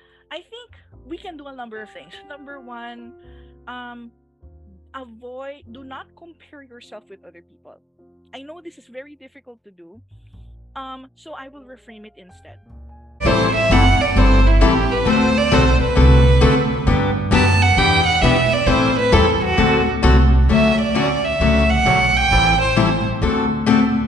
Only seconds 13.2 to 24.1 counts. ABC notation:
X:1
M:4/4
L:1/8
Q:"Swing" 1/4=132
K:Dmix
V:1 name="Violin"
c e f d c E G B | c d c B4- B | z2 a f g f e d | c B A F2 z3 |
[K:D] e d2 e2 f2 g- | g =c2 z4 z |]
V:2 name="Steel-string acoustic guitar"
[E,G,CEA] z [E,G,CEA] z [E,G,CEA] z [E,G,CEA] z | [D,A,CFA] z [D,A,CFA] z [D,A,CFA] z [D,A,CFA] z | [D,F,B,DG] z [D,F,B,DG] z [E,B,DG] z [E,B,DG] z | [E,G,CEA] z [E,G,CEA] z [D,A,CFA] z [D,A,CFA] z |
[K:D] [D,F,A,CF] z [D,F,A,CF] z [D,F,A,CF] z [D,F,A,CF] z | [E,G,=CEA] z [E,G,CEA] z [D,A,CFA] z [D,A,CFA] z |]
V:3 name="Upright bass" clef=bass
A,,,2 F,,, z G,,,2 A,,,2 | D,,2 B,,, z C,,2 D,,2 | G,,2 F,,2 E,,2 B,,2 | A,,2 E,,2 D,,2 C,,2 |
[K:D] D,,4 C,,2 B,,,2 | A,,,4 D,,4 |]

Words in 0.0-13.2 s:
I think we can do a number of things. Number one, um, avoid, do not compare yourself with other people. I know this is very difficult to do, um, so I will reframe it instead.